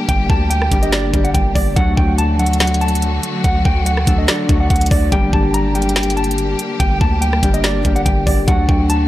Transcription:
Already playing: D3 G3 A#3 D4 G4
0.09 G1 G5, kick, closed hi-hat
0.30 D2 A5, kick
0.50 G5, closed hi-hat
0.62 cross-stick
0.71 G1 G3 A#3 D4 G4, kick, closed hi-hat
0.82 D#5, closed hi-hat
0.92 D5, snare, closed hi-hat
1.13 G1 G3 A#3 D4 G4, kick, closed hi-hat
1.24 F#5, closed hi-hat
1.34 G1 G5, kick, closed hi-hat
1.55 G1 D5, kick, open hi-hat
1.76 D2 F#3 A3 D4 F#4 F#5, kick, closed hi-hat
1.97 D2 G5, kick
2.18 A5, closed hi-hat
2.39 F#3 A3 D4 F#4 F#5, closed hi-hat
2.46 closed hi-hat
2.53 closed hi-hat
2.60 F#5, snare, closed hi-hat
2.67 closed hi-hat
2.74 closed hi-hat
2.81 A5, closed hi-hat
2.88 closed hi-hat
2.95 closed hi-hat
3.02 closed hi-hat
3.23 closed hi-hat
3.44 D2 F#5, kick, closed hi-hat
3.65 D2 G5, kick
3.86 F#5, closed hi-hat
3.97 cross-stick
4.07 D2 F#3 A3 D4 A4, kick, closed hi-hat
4.18 D#5
4.28 D5, snare, closed hi-hat
4.49 D2 F#3 A3 D4 F#4, kick, closed hi-hat
4.60 F#5
4.70 D2 F#5, kick, closed hi-hat
4.76 closed hi-hat
4.81 closed hi-hat
4.86 closed hi-hat
4.91 D2 D5, kick, open hi-hat
5.12 G1 G3 A#3 D4 G4 G5, kick, closed hi-hat
5.33 G1 A5, kick
5.54 A#5, closed hi-hat
5.74 G3 A#3 D4 G4 G5, closed hi-hat
5.82 closed hi-hat
5.89 closed hi-hat
5.96 G5, snare, closed hi-hat
6.03 closed hi-hat
6.10 closed hi-hat
6.17 A5, closed hi-hat
6.24 closed hi-hat
6.31 closed hi-hat
6.38 closed hi-hat
6.59 closed hi-hat
6.80 G1 G5, kick, closed hi-hat
7.01 D2 A5, kick
7.21 G5, closed hi-hat
7.33 cross-stick
7.42 G1 G3 A#3 D4 G4, kick, closed hi-hat
7.54 D#5, closed hi-hat
7.64 D5, snare, closed hi-hat
7.84 G1 G3 A#3 D4 G4, kick, closed hi-hat
7.96 F#5, closed hi-hat
8.05 G1 G5, kick, closed hi-hat
8.27 G1 D5, kick, open hi-hat
8.47 D2 D3 F#3 A3 D4 F#4 F#5, kick, closed hi-hat
8.68 D2 G5, kick
8.90 A5, closed hi-hat

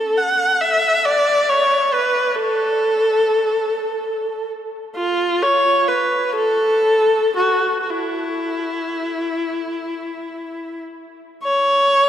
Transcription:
Already playing: A4
0.18 F#5
0.61 E5
1.05 D5
1.50 C#5
1.93 B4
2.35 A4
4.96 F4
5.42 C#5
5.88 B4
6.36 A4
7.37 F#4
7.82 F#4
7.90 E4
11.43 C#5

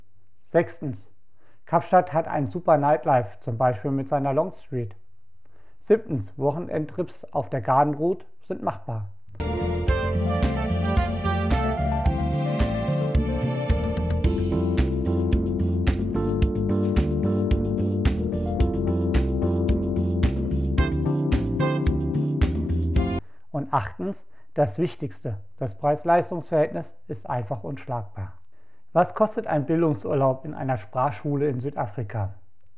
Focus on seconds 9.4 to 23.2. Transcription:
Already playing: D#1 A#3 D4 F4 A4 A#4 C5 D5 F5
9.46 closed hi-hat, high conga
9.53 F4
9.61 E1, open hi-hat, low conga
9.75 closed hi-hat
9.87 F1 A3 C4 G4 A4 C5 D5, kick, closed hi-hat
10.02 F1, closed hi-hat, muted conga
10.07 C5
10.15 F2 E3 G3 A3, open hi-hat
10.27 D4 D5 F5, closed hi-hat
10.41 C2 C4 C5, kick, snare, clap, closed hi-hat, muted conga, high conga
10.57 A3 A4, closed hi-hat
10.70 F2, open hi-hat, low conga
10.84 G3 G4, closed hi-hat
10.97 F1 F3 F4, kick, closed hi-hat, muted conga, high conga
11.11 closed hi-hat, muted conga
11.24 F2 G3 G4, open hi-hat, high conga
11.38 closed hi-hat
11.51 C2 A3 A4 F5, kick, snare, clap, closed hi-hat
11.64 E5, closed hi-hat, muted conga, high conga
11.78 C#2 F5, open hi-hat, low conga
11.92 A5, closed hi-hat
12.04 D2 F3 G3 A3 C4 E4 G4 C5 G5, kick, closed hi-hat, muted conga
12.18 D2 F5, closed hi-hat, muted conga
12.33 D3, open hi-hat
12.46 D5, snare, closed hi-hat
12.59 A1 D5, kick, snare, clap, closed hi-hat, muted conga, high conga
12.74 D5, closed hi-hat, muted conga
12.87 D3 C5, open hi-hat, low conga
13.01 A4, closed hi-hat, low conga
13.15 C2 E3 A3 A#3 D4 A4 D5, kick, high tom, muted conga, high conga
13.29 C5
13.42 C3, mid tom, high conga
13.56 D5
13.70 D#1 A#4, kick, mid tom, muted conga
13.83 mid tom, high conga
13.97 E1, floor tom, low conga
14.10 floor tom
14.24 F1 G3 C4 E4 F4 A4, kick, crash, muted conga
14.37 F1, closed hi-hat
14.50 F2 G3 C4 E4 F4 A4, open hi-hat
14.64 closed hi-hat
14.77 C2, kick, snare, clap, closed hi-hat, muted conga, high conga
14.92 closed hi-hat, muted conga
15.05 F2 G3 C4 E4 F4 A4, open hi-hat, low conga
15.19 closed hi-hat
15.32 F1, kick, closed hi-hat, muted conga, high conga
15.46 closed hi-hat
15.59 F2, open hi-hat, high conga
15.74 closed hi-hat
15.87 F#1, kick, snare, clap, closed hi-hat, muted conga
15.99 closed hi-hat, muted conga, high conga
16.13 G1 G3 A#3 D4 F4 A4, open hi-hat, low conga
16.29 closed hi-hat
16.41 kick, closed hi-hat, muted conga
16.55 G1, closed hi-hat, muted conga
16.69 G2 G3 A#3 D4 F4 A4, open hi-hat
16.83 snare, closed hi-hat
16.95 D2, kick, snare, clap, closed hi-hat, muted conga, high conga
17.11 closed hi-hat, muted conga
17.23 G2 G3 A#3 D4 F4 A4, open hi-hat, low conga
17.39 closed hi-hat
17.51 G1, kick, closed hi-hat, high conga
17.65 closed hi-hat
17.78 G2, open hi-hat, high conga
17.92 closed hi-hat
18.05 D#1, kick, snare, clap, closed hi-hat
18.17 A#4, closed hi-hat, high conga
18.32 E1 D5, open hi-hat, low conga
18.46 F5, closed hi-hat
18.58 F1 G3 C4 E4 F4 A4, kick, closed hi-hat
18.73 F1, closed hi-hat, muted conga
18.86 F2 G3 C4 E4 F4 A4, open hi-hat
19.01 closed hi-hat
19.13 C2, kick, snare, clap, closed hi-hat, high conga
19.28 closed hi-hat, muted conga
19.41 F2 G3 C4 E4 F4 A4, open hi-hat, low conga
19.56 closed hi-hat
19.68 F1, kick, closed hi-hat, muted conga, high conga
19.82 closed hi-hat, muted conga
19.96 F2, open hi-hat, high conga
20.10 closed hi-hat
20.23 C2, kick, snare, clap, closed hi-hat, muted conga
20.36 closed hi-hat, muted conga, high conga
20.51 C#2, open hi-hat, low conga
20.65 closed hi-hat
20.78 D2 F3 A3 C4 D4 E4 G4 C5, kick, closed hi-hat
20.91 D2, closed hi-hat, muted conga
21.05 D3 F3 C4 D4 E4 G4, open hi-hat
21.19 closed hi-hat
21.31 A1, kick, snare, clap, closed hi-hat, muted conga, high conga
21.46 closed hi-hat, muted conga
21.59 D3 F3 A3 C4 D4 E4 G4 C5, open hi-hat, low conga
21.74 closed hi-hat
21.86 D2, kick, closed hi-hat, muted conga, high conga
22.00 closed hi-hat, muted conga
22.14 D3, open hi-hat, high conga
22.28 closed hi-hat
22.41 D#2, kick, snare, clap, closed hi-hat, muted conga
22.55 closed hi-hat, muted conga, high conga
22.69 E2, open hi-hat, low conga
22.82 closed hi-hat
22.96 F1 F3 A3 C4 E4 F4 G4 F5, kick, closed hi-hat, muted conga
23.10 F1, closed hi-hat

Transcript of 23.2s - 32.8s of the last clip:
Und achtens, das Wichtigste, das Preis-Leistungs-Verhältnis ist einfach unschlagbar. Was kostet ein Bildungsurlaub in einer Sprachschule in Südafrika?